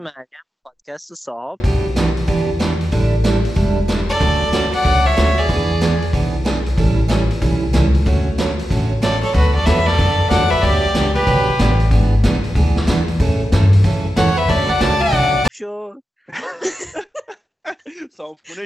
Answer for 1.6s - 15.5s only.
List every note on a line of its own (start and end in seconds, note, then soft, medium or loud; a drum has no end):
1.64 2.15 B1 medium
1.64 1.85 B2 medium
1.64 1.85 E3 medium
1.64 1.85 B3 medium
1.64 1.86 D4 medium
1.64 1.86 G4 medium
1.64 kick soft
1.64 open hi-hat medium
1.96 2.07 B2 medium
1.96 2.08 E3 medium
1.96 2.08 B3 medium
1.96 2.08 D4 medium
1.96 2.08 G4 medium
1.96 snare medium
1.96 closed hi-hat medium
2.17 open hi-hat soft
2.27 2.79 E2 medium
2.27 2.49 B2 medium
2.27 2.49 E3 medium
2.27 2.49 B3 medium
2.27 2.49 D4 medium
2.27 2.49 G4 medium
2.27 kick soft
2.27 open hi-hat soft
2.59 2.71 B2 medium
2.59 2.72 E3 medium
2.59 2.72 B3 medium
2.59 2.72 D4 medium
2.59 2.72 G4 medium
2.59 snare medium
2.59 closed hi-hat medium
2.81 open hi-hat soft
2.92 3.44 A1 medium
2.92 3.13 D3 medium
2.92 3.13 G3 medium
2.92 3.13 D4 medium
2.92 3.14 E4 medium
2.92 3.14 A4 medium
2.92 kick soft
2.92 open hi-hat medium
3.24 3.36 D3 medium
3.24 3.36 G3 medium
3.24 3.36 D4 medium
3.24 3.36 E4 medium
3.24 3.36 A4 medium
3.24 snare medium
3.24 closed hi-hat medium
3.45 open hi-hat soft
3.55 4.08 E1 medium
3.55 3.77 D3 medium
3.55 3.77 G3 medium
3.55 3.77 D4 medium
3.55 3.78 E4 medium
3.55 3.78 A4 medium
3.55 kick soft
3.55 open hi-hat soft
3.88 4.00 D3 medium
3.88 4.00 G3 medium
3.88 4.00 D4 medium
3.88 4.00 E4 medium
3.88 4.00 A4 medium
3.88 snare medium
3.88 closed hi-hat medium
4.09 4.69 A4 medium
4.09 4.70 D5 medium
4.09 open hi-hat soft
4.20 4.72 D2 medium
4.20 4.42 D3 medium
4.20 4.42 F#3 medium
4.20 4.42 A3 medium
4.20 4.42 C#4 medium
4.20 4.42 F#4 medium
4.20 kick soft
4.20 open hi-hat soft
4.52 4.64 D3 medium
4.52 4.64 F#3 medium
4.52 4.64 A3 medium
4.52 4.65 C#4 medium
4.52 4.65 F#4 medium
4.52 snare medium
4.52 closed hi-hat medium
4.73 5.08 D5 medium
4.73 5.08 F#5 loud
4.73 open hi-hat soft
4.85 5.12 C#2 medium
4.85 5.06 D3 medium
4.85 5.06 F#3 medium
4.85 5.06 A3 medium
4.85 5.07 C#4 medium
4.85 5.07 F#4 medium
4.85 kick soft
4.85 open hi-hat soft
5.06 5.41 C#5 medium
5.06 5.40 E5 medium
5.16 5.45 D2 medium
5.16 5.28 D3 medium
5.16 5.28 F#3 medium
5.16 5.29 A3 medium
5.16 5.29 C#4 medium
5.16 5.29 F#4 medium
5.16 snare medium
5.16 closed hi-hat medium
5.38 6.02 G#4 medium
5.38 6.02 D5 medium
5.38 open hi-hat soft
5.48 6.01 E2 medium
5.48 5.70 E3 medium
5.48 5.70 B3 medium
5.48 5.70 D4 medium
5.48 5.71 G#4 medium
5.48 kick soft
5.48 open hi-hat soft
5.81 5.92 E3 medium
5.81 5.93 B3 medium
5.81 5.93 D4 medium
5.81 5.93 G#4 medium
5.81 snare medium
5.81 closed hi-hat medium
6.02 open hi-hat soft
6.13 6.65 B1 medium
6.13 6.35 E3 medium
6.13 6.35 B3 medium
6.13 6.35 D4 medium
6.13 6.35 G#4 medium
6.13 kick soft
6.13 open hi-hat soft
6.45 6.57 E3 medium
6.45 6.57 B3 medium
6.45 6.57 D4 medium
6.45 6.57 G#4 medium
6.45 snare medium
6.45 closed hi-hat medium
6.66 open hi-hat soft
6.77 7.29 A1 medium
6.77 6.99 E3 medium
6.77 6.99 G3 medium
6.77 6.99 C#4 medium
6.77 6.99 E4 medium
6.77 6.99 A4 medium
6.77 kick soft
6.77 open hi-hat medium
7.08 7.21 E3 medium
7.08 7.21 G3 medium
7.08 7.21 C#4 medium
7.08 7.21 E4 medium
7.08 7.21 A4 medium
7.08 snare medium
7.08 closed hi-hat medium
7.31 open hi-hat soft
7.42 7.69 B1 medium
7.42 7.63 E3 medium
7.42 7.63 G3 medium
7.42 7.63 C#4 medium
7.42 7.63 E4 medium
7.42 7.64 A4 medium
7.42 kick soft
7.42 open hi-hat soft
7.73 8.02 C#2 medium
7.73 7.85 E3 medium
7.73 7.85 G3 medium
7.73 7.86 C#4 medium
7.73 7.86 E4 medium
7.73 7.86 A4 medium
7.73 snare medium
7.73 closed hi-hat medium
7.94 open hi-hat soft
8.06 8.58 D2 loud
8.06 8.27 D3 medium
8.06 8.27 F#3 medium
8.06 8.28 A3 medium
8.06 8.28 C#4 medium
8.06 8.28 F#4 medium
8.06 kick soft
8.06 open hi-hat soft
8.38 8.50 D3 medium
8.38 8.50 F#3 medium
8.38 8.50 A3 medium
8.38 8.50 C#4 medium
8.38 8.50 F#4 medium
8.38 snare medium
8.38 closed hi-hat medium
8.59 open hi-hat soft
8.70 9.22 A1 medium
8.70 8.92 D3 medium
8.70 8.92 F#3 soft
8.70 8.92 A3 medium
8.70 8.92 C#4 medium
8.70 8.93 F#4 medium
8.70 kick soft
8.70 open hi-hat soft
9.02 9.14 D3 medium
9.02 9.14 F#3 medium
9.02 9.14 A3 medium
9.02 9.14 C#4 medium
9.02 9.15 F#4 medium
9.02 9.22 A4 medium
9.02 9.22 D5 medium
9.02 snare medium
9.02 closed hi-hat medium
9.23 9.34 A4 medium
9.23 9.34 C#5 medium
9.23 open hi-hat soft
9.34 9.66 D2 medium
9.34 9.56 D3 medium
9.34 9.56 F#3 medium
9.34 9.56 B3 medium
9.34 9.54 F#4 medium
9.34 9.56 F#4 medium
9.34 9.56 A4 medium
9.34 9.54 B4 medium
9.34 kick soft
9.34 open hi-hat medium
9.54 9.68 A4 medium
9.54 9.67 D5 medium
9.66 9.98 E2 medium
9.66 9.78 D3 medium
9.66 9.78 F#3 medium
9.66 9.78 B3 medium
9.66 9.78 F#4 medium
9.66 9.79 A4 medium
9.66 9.89 B4 medium
9.66 9.88 E5 medium
9.66 snare medium
9.66 closed hi-hat medium
9.86 10.30 A4 medium
9.86 10.29 D5 medium
9.86 snare soft
9.98 10.30 F#2 medium
9.98 10.20 D3 medium
9.98 10.20 F#3 medium
9.98 10.20 B3 medium
9.98 10.20 F#4 medium
9.98 10.20 A4 medium
9.98 kick soft
9.98 open hi-hat soft
10.30 10.50 E2 loud
10.30 10.42 D3 medium
10.30 10.42 F#3 medium
10.30 10.43 B3 medium
10.30 10.43 F#4 medium
10.30 10.43 A4 medium
10.30 10.52 D5 medium
10.30 10.52 F#5 loud
10.30 snare medium
10.30 closed hi-hat medium
10.50 10.64 B4 medium
10.50 10.63 E5 loud
10.50 muted upright bass stroke soft
10.50 open hi-hat soft
10.61 10.94 D2 medium
10.61 10.84 D3 medium
10.61 10.84 F#3 medium
10.61 10.85 B3 medium
10.61 10.85 D4 medium
10.61 11.15 G4 medium
10.61 10.85 G4 medium
10.61 11.14 D5 loud
10.61 kick soft
10.61 open hi-hat medium
10.94 11.26 C#2 loud
10.94 11.06 D3 medium
10.94 11.07 F#3 medium
10.94 11.07 B3 medium
10.94 11.07 D4 medium
10.94 11.07 G4 medium
10.94 snare medium
10.94 closed hi-hat medium
11.15 11.76 G4 medium
11.15 11.76 B4 medium
11.15 open hi-hat soft
11.27 11.46 B1 medium
11.27 11.48 D3 medium
11.27 11.49 F#3 medium
11.27 11.49 B3 medium
11.27 11.49 D4 medium
11.27 11.49 G4 medium
11.27 kick soft
11.27 open hi-hat medium
11.48 muted upright bass stroke soft
11.59 11.91 A1 loud
11.59 11.71 D3 medium
11.59 11.71 F#3 medium
11.59 11.71 B3 medium
11.59 11.72 D4 medium
11.59 11.72 G4 medium
11.59 snare medium
11.59 closed hi-hat medium
11.80 open hi-hat soft
11.91 12.23 G#1 medium
11.91 12.13 E3 medium
11.91 12.13 B3 medium
11.91 12.13 D4 medium
11.91 12.13 G#4 medium
11.91 kick soft
11.91 open hi-hat medium
12.23 12.55 B1 medium
12.23 12.35 E3 medium
12.23 12.36 B3 medium
12.23 12.36 D4 medium
12.23 12.36 G#4 medium
12.23 snare medium
12.23 closed hi-hat medium
12.44 open hi-hat soft
12.55 12.87 D2 medium
12.55 12.77 E3 medium
12.55 12.77 B3 medium
12.55 12.77 D4 medium
12.55 12.78 G#4 medium
12.55 kick soft
12.55 open hi-hat soft
12.76 snare medium
12.87 13.19 E2 medium
12.87 12.99 E3 medium
12.87 12.99 B3 medium
12.87 13.00 D4 medium
12.87 13.00 G#4 medium
12.87 snare medium
12.87 closed hi-hat medium
13.08 open hi-hat soft
13.20 13.51 A2 medium
13.20 13.41 C#3 medium
13.20 13.41 E3 medium
13.20 13.41 A3 medium
13.20 13.42 C#4 medium
13.20 13.42 A4 medium
13.20 kick soft
13.20 open hi-hat medium
13.52 13.83 G2 medium
13.52 13.64 C#3 medium
13.52 13.64 E3 medium
13.52 13.64 A3 medium
13.52 13.64 C#4 medium
13.52 13.64 A4 medium
13.52 snare medium
13.52 closed hi-hat medium
13.73 open hi-hat soft
13.84 14.16 F#2 medium
13.84 14.06 C#3 medium
13.84 14.06 E3 medium
13.84 14.06 A3 medium
13.84 14.06 C#4 medium
13.84 14.06 A4 medium
13.84 kick soft
13.84 open hi-hat soft
14.16 14.48 E2 medium
14.16 14.28 C#3 medium
14.16 14.28 E3 medium
14.16 14.28 A3 medium
14.16 14.28 C#4 medium
14.16 14.29 A4 medium
14.16 14.39 C#5 medium
14.16 14.39 F#5 loud
14.16 snare medium
14.16 closed hi-hat medium
14.37 14.51 B4 medium
14.37 14.51 E5 medium
14.48 14.68 D2 medium
14.48 14.70 D3 medium
14.48 14.70 F#3 medium
14.48 14.70 A3 medium
14.48 14.70 C#4 medium
14.48 14.71 F#4 medium
14.48 14.71 A4 medium
14.48 14.71 D5 loud
14.48 kick soft
14.48 open hi-hat medium
14.69 14.81 D5 medium
14.69 14.83 F#5 loud
14.69 muted upright bass stroke soft
14.80 15.12 C#2 medium
14.80 14.92 D3 medium
14.80 14.92 F#3 medium
14.80 14.93 A3 medium
14.80 14.93 C#4 medium
14.80 14.93 F#4 medium
14.80 15.01 D5 medium
14.80 15.03 A5 loud
14.80 snare medium
14.80 closed hi-hat medium
15.01 15.44 D5 loud
15.01 15.44 F#5 loud
15.12 15.44 B1 medium
15.12 15.34 D3 medium
15.12 15.34 F#3 medium
15.12 15.34 A3 medium
15.12 15.34 C#4 medium
15.12 15.34 F#4 medium
15.12 kick soft
15.12 open hi-hat medium
15.44 15.48 D3 medium
15.44 15.48 F#3 medium
15.44 15.48 D5 medium
15.44 snare medium
15.44 closed hi-hat medium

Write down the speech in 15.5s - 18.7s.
شد صاحبخونه